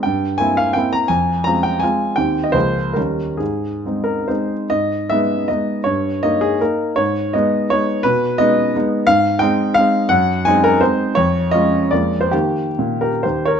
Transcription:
<<
  \new Staff \with { instrumentName = "Grand piano" } { \time 3/4 \key aes \major \tempo 4 = 165 g''4 aes''8 f''8 g''8 bes''8 | aes''4 bes''8 g''8 aes''4 | g''8. ees''16 c''4 bes'4 | aes'4. bes'8 c''4 |
\key gis \minor dis''4 e''4 dis''4 | cis''4 dis''8 gis'8 ais'4 | cis''4 dis''4 cis''4 | b'4 dis''8 r4. |
\key aes \major f''4 g''4 f''4 | ges''4 aes''8 bes'8 c''4 | des''4 ees''4 d''8. c''16 | g'4. <g' bes'>8 <g' c''>8 <bes' des''>8 | }
  \new Staff \with { instrumentName = "Grand piano" } { \time 3/4 \key aes \major g,4 <bes c' e'>4 <bes c' e'>4 | f,4 <aes c' f'>4 <aes c' f'>4 | <ees, ees c' g'>4 <des, f bes aes'>4 <ees, g des' ees'>4 | aes,4 <aes c' ees'>4 <aes c' ees'>4 |
\key gis \minor gis,4 <gis b dis'>4 <gis b dis'>4 | g,4 <ais dis'>4 <ais dis'>4 | gis,4 <gis b dis'>4 <gis b dis'>4 | b,4 <gis b dis'>4 <gis b dis'>4 |
\key aes \major aes,4 <aes c' ees'>4 <aes c' ees'>4 | ges,4 <aes c' ees'>4 <aes c' ees'>4 | f,4 <aes des' f'>4 <f, aes bes f'>4 | <ees bes>4 bes,4 ees,4 | }
>>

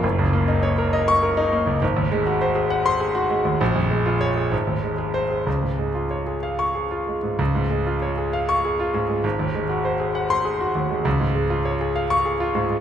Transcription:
\new Staff \with { instrumentName = "Grand piano" } { \time 6/8 \key des \major \tempo 4. = 66 << { r4. r16 des'''8 r8. | r4. r16 c'''8 r8. | r4 des''8 r4 c''8 | r4. r16 des'''8 r8. |
r4. r16 des'''8 r8. | r4. r16 c'''8 r8. | r4. r16 des'''8 r8. | } \\ { ges,,16 des,16 bes16 ees'16 des''16 bes'16 ees''8 bes'16 ees'16 bes16 des,16 | aes,,16 ees,16 aes16 ges'16 c''16 aes'16 ges''8 aes'16 ges'16 aes16 ees,16 | bes,,16 f,16 aes16 f'8 aes'16 aes,,16 ees,16 aes16 aes'8 aes'16 | des,16 aes,16 aes16 f'16 des''16 aes'16 f''8 aes'16 f'16 aes16 aes,16 |
des,16 aes,16 aes16 f'16 des''16 aes'16 f''8 aes'16 f'16 aes,16 aes16 | aes,,16 ees,16 aes16 ges'16 c''16 aes'16 ges''8 aes'16 ges'16 ees,16 aes16 | des,16 aes,16 aes16 f'16 des''16 aes'16 f''8 aes'16 f'16 aes,16 aes16 | } >> }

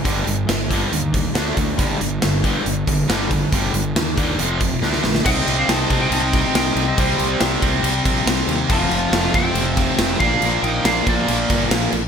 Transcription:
<<
  \new Staff \with { instrumentName = "Lead electric guitar" } { \time 4/4 \key c \dorian \tempo 4 = 139 r1 | r1 | r1 | g''8. f''16 a''8. g''16 a''16 g''8. g''8. ees''16 |
c''4 r2. | a''4. g''2 f''8~ | f''8 g''8 f''8 d''4. r4 | }
  \new Staff \with { instrumentName = "Lead electric guitar" } { \time 4/4 \key c \dorian r1 | r1 | r1 | ees'8. d'16 ees'8. ees'16 ees'16 ees'8. ees'8. c'16 |
g4 r2. | f'4. c'2 d'8~ | d'8 ees'8 d'8 bes4. r4 | }
  \new Staff \with { instrumentName = "Distorted electric guitar" } { \clef bass \time 4/4 \key c \dorian <g, d g>8 <g, d>8 <g, d>8 <g, d g>8 <g, d>8 <g, d>8 <d a d'>8 <d a>8 | <g, d g>8 <g, d>8 <g, d>8 <g, d g>8 <g, d>8 <g, d>8 <g, d g>8 <g, d>8 | <g, d g>8 <g, d>8 <g, d>8 <g, d g>8 <f, c f>8 <f, c>8 <d a d'>8 <d a>8 | <c g c'>4. <c g c'>2~ <c g c'>8 |
<c g c'>4. <c g c'>2~ <c g c'>8 | <f, c f>4. <f, c f>2 <bes, f bes>8~ | <bes, f bes>4 <bes, f bes>2~ <bes, f bes>8 r8 | }
  \new Staff \with { instrumentName = "Overdriven electric guitar" } { \clef bass \time 4/4 \key c \dorian <g, d g>8 <g, d>8 <g, d>8 <g, d g>8 <g, d>8 <g, d>8 <d a d'>8 <d a>8 | <g, d g>8 <g, d>8 <g, d>8 <g, d g>8 <g, d>8 <g, d>8 <g, d g>8 <g, d>8 | <g, d g>8 <g, d>8 <g, d>8 <g, d g>8 <f, c f>8 <f, c>8 <d a d'>8 <d a>8 | <c g c'>1 |
<c g c'>1 | <f, c f>2.~ <f, c f>8 <bes, f bes>8~ | <bes, f bes>2.~ <bes, f bes>8 r8 | }
  \new Staff \with { instrumentName = "Fingered electric bass" } { \clef bass \time 4/4 \key c \dorian g,,8 g,,8 g,,4 ees,4 d,8 d,8 | g,,8 g,,8 g,,4 g,,8 g,,8 g,,4 | g,,8 g,,8 ees,4 f,,4 d,8 bes,,8 | c,8 c,8 c,8 c8 c,4 c,8 c,8 |
c,8 c,8 c,8 c,8 c,8 bes,,8 c,8 ees,8 | f,,8 f,,8 f,,8 f,8 f,,4 f,,8 bes,,8 | bes,,8 bes,,8 bes,,8 bes,,8 bes,,8 g,,8 bes,,8 bes,,8 | }
  \new DrumStaff \with { instrumentName = "Drums" } \drummode { \time 4/4 <hh bd>8 hh8 <hh sn>8 <hh bd>8 hh8 <hh bd>8 <hh sn>8 <hh bd>8 | <hh bd>8 hh8 <hh sn>8 <hh bd>8 hh8 <hh bd>8 <hh sn>8 <hh bd>8 | <hh bd>8 hh8 <hh sn>8 <hh bd>8 hh8 <hh bd>8 sn16 sn16 sn16 sn16 | <cymc bd>8 cymc8 <cymc sn>8 <cymc bd>8 cymc8 <cymc bd>8 <cymc sn>8 cymc8 |
<cymc bd>8 cymc8 <cymc sn>8 <cymc bd>8 cymc8 <cymc bd>8 <cymc sn>8 cymc8 | <cymc bd>8 cymc8 <cymc sn>8 <cymc bd>8 cymc8 <cymc bd>8 <cymc sn>8 <cymc bd>8 | cymc8 cymc8 <cymc sn>8 <cymc bd>8 cymc8 <cymc bd>8 <cymc sn>8 cymc8 | }
>>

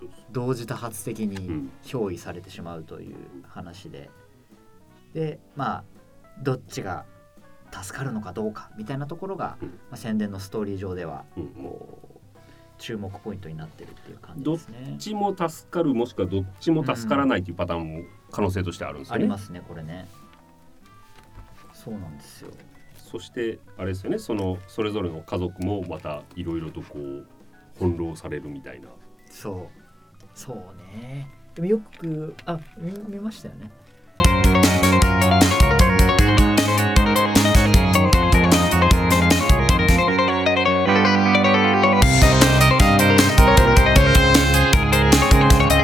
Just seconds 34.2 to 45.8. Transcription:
<<
  \new Staff \with { instrumentName = "Clean electric guitar" } { \time 5/4 \key ges \lydian \tempo 4 = 154 c''8 bes'16 des''16 ees''8 des''16 c''16 bes'8 des''16 f''16 ees''16 des''8 bes'16 c''16 bes'8 des''16 | aes'16 c''16 des''8 ees''16 c''16 des''8 c''16 bes'16 c''16 aes'8 ees''16 des''16 bes'8 aes'16 des''16 c''16 | c''8 bes'16 des''16 ees''8 des''16 c''16 bes'8 c''16 f''16 ees''16 des''8 bes'16 c''16 bes'8 c''16 | bes'16 c''16 des''8 ees''16 c''16 des''8 b'16 a'16 b'16 g'8 d''16 des''16 a'8 g'16 des''16 b'16 |
f''8 ees''16 c''16 ees''8 c''16 c''16 f''8 ees''16 bes'16 c''16 ees''8 des''16 c''16 bes'8 ees''16 | des''16 bes'16 c''8 des''16 c''16 aes'8 bes'16 aes'16 c''16 aes'8 des''16 bes'16 c''8 des''16 ees''16 aes'16 | }
  \new Staff \with { instrumentName = "Trumpet" } { \time 5/4 \key ges \lydian r1 r4 | r1 r4 | r1 r4 | r1 r4 |
r4 c''8 ees''8 ees''8 c''8 c''8 bes'4 c''8 | c''2 aes'8 bes'8 aes'4. r8 | }
  \new Staff \with { instrumentName = "Clean electric guitar" } { \time 5/4 \key ges \lydian << { bes'4 des'8 bes'8 f'4 f'8 bes'8 des''4 | ges'4 des'8 ges'8 ees'4 ees'8 ges'16 aes'4~ aes'16 | ges'16 aes'8. ees'8 ges'16 aes'16 f'4 f'8 aes'4. | bes'2 <g b f' g'>4 b8 g'8 f'4 |
r8 ees'8 g'8 bes'4 bes'8 ees'2 | r8 c'8 f'8 aes'4 aes'8 c'4. c'8 | } \\ { <ges, ges>8 ges2 ges4. ges,8 ges8 | aes,8 aes2 aes4. des8 ees8 | f8 aes2 aes4. ees8 f8 | ges,8 ges4 ges,8 g,8 g2 g8 |
c2 g4. c'8 bes,8 c8 | des2 aes,4. aes8 des4 | } >> }
  \new Staff \with { instrumentName = "Fingered electric bass" } { \clef bass \time 5/4 \key ges \lydian ges,8 ges,4 ges,8 ges,4. des,8 ges,8 ges,16 r16 | aes,8 aes,4. aes,8 r8 aes,8 aes,8 ges,4 | f,8 f,4 f,8 f,4. c,8 f,8 f,16 r16 | r1 r4 |
c,8 c,4. g,4. c,8 c,8 c,8 | des,8 des,4. des,4. des8 des,8 des,16 r16 | }
  \new DrumStaff \with { instrumentName = "Drums" } \drummode { \time 5/4 <hh bd>8 <hh bd>8 <hh sn>8 <hh sn>8 <hh bd>8 hh8 <hh sn>8 <hh bd>8 <hh bd>8 <hh bd>8 | <hh bd>8 <hh bd>8 <hh sn>8 hh8 <hh bd>8 hh8 <hh sn>8 <hh bd sn>8 <hh bd>8 hh8 | <hh bd>8 <hh bd>8 <hh sn>8 hh8 <hh bd>8 <hh sn>8 <hh sn>8 <hh bd>8 <hh bd>8 <hh bd sn>8 | r4 r4 r4 r4 r4 |
<cymc bd>8 <hh bd sn>8 <hh sn>8 hh8 <hh bd sn>8 hh8 <hh sn>8 <hh bd>8 <hh bd>8 <hh bd>8 | <hh bd>8 <hh bd>8 <hh sn>8 hh8 <hh bd>8 hh8 <hh sn>8 <hh bd>8 <hh bd sn>8 hh8 | }
>>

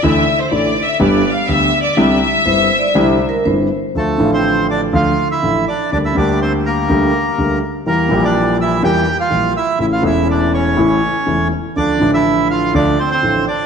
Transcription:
<<
  \new Staff \with { instrumentName = "Violin section" } { \time 4/4 \key c \mixolydian \tempo 4 = 123 e''8. c''16 \tuplet 3/2 { d''4 e''8 d''4 f''8 e''4 d''8 } | e''2. r4 | \key d \minor r1 | r1 |
r1 | r1 | r1 | }
  \new Staff \with { instrumentName = "Vibraphone" } { \time 4/4 \key c \mixolydian r1 | r4 \tuplet 3/2 { c''4 d''8 c''4 bes'8 } c''4 | \key d \minor r1 | r1 |
r1 | r1 | r1 | }
  \new Staff \with { instrumentName = "Bandoneon" } { \time 4/4 \key c \mixolydian r1 | r1 | \key d \minor <a a'>8. <c' c''>8. <d' d''>8 <f' f''>8. <e' e''>8. <d' d''>8 | <d' d''>16 <e' e''>16 <d' d''>8 <c' c''>8 <bes bes'>2 r8 |
<bes bes'>8. <d' d''>8. <e' e''>8 <g' g''>8. <f' f''>8. <e' e''>8 | <e' e''>16 <f' f''>16 <e' e''>8 <d' d''>8 <cis' cis''>2 r8 | <d' d''>8. <e' e''>8. <f' f''>8 <d' d''>8 <c' c''>16 <c' c''>8. <d' d''>8 | }
  \new Staff \with { instrumentName = "Grand piano" } { \clef bass \time 4/4 \key c \mixolydian <d, d e a e'>8 r8 <a,, a, d e a e'>8 r8 <g,, g, d g b g'>8 r8 <d, d g b g'>8 r8 | <c, c d g c' e'>8 r8 <g,, g, d g c' e'>8 r8 <c, c d g c' e'>8 r8 <g,, g, d g c' e'>8 r8 | \key d \minor <d, d f a f'>8 <a,, a, d f a f'>4. <d, d f a f'>8 r8 <a,, a, d f a f'>8 r8 | <d, d g bes g'>8 <d, d g bes g'>4. <d, d g bes g'>8 r8 <d, d g bes g'>8 r8 |
<e, e g bes g'>8 <bes,, bes, e g bes g'>4. <e, e g bes g'>8 r8 <bes,, bes, e g bes g'>8 r8 | <a,, a, cis e a e'>8 <e,, e, cis e a e'>4. <a,, a, cis e a e'>8 r8 <e,, e, cis e a e'>8 r8 | <d, d f a f'>8 <a,, a, d f a d'>4. <d, d f a f'>8 r8 <a,, a, d f a f'>8 r8 | }
>>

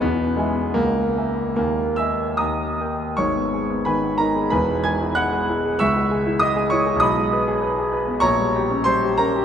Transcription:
\new Staff \with { instrumentName = "Grand piano" } { \time 2/4 \key gis \minor \tempo 4 = 94 << { b8 gis8 ais4 | ais8 <e'' e'''>8 <dis'' ais'' dis'''>4 | <cis'' cis'''>4 <b' gis'' b''>8 <ais' ais''>8 | <b' gis'' b''>8 <gis'' gis'''>8 <fis'' fis'''>4 |
<e'' cis''' e'''>4 <dis'' dis'''>8 <cis'' cis'''>8 | <dis'' b'' dis'''>8 r4. | <des'' bes'' des'''>4 <bis' bis''>8 <bes' bes''>8 | } \\ { e,8 <gis' e'' gis''>8 cis,8 <ais' e'' gis''>8 | dis,8 <ais' dis'' gis''>8 dis,8 <ais' dis'' g''>8 | <gis,, gis,>16 b16 gis'16 b16 dis16 b16 dis'16 gis'16 | <e,, e,>16 gis16 gis'16 e'16 gis16 gis'16 e'16 gis'16 |
cis,16 gis16 gis'16 e'16 gis16 gis'16 e'16 gis'16 | b,,16 gis16 b'16 gis'16 b'16 gis'16 b'16 b16 | bes,,16 g16 g'16 des'16 g16 g'16 des'16 g'16 | } >> }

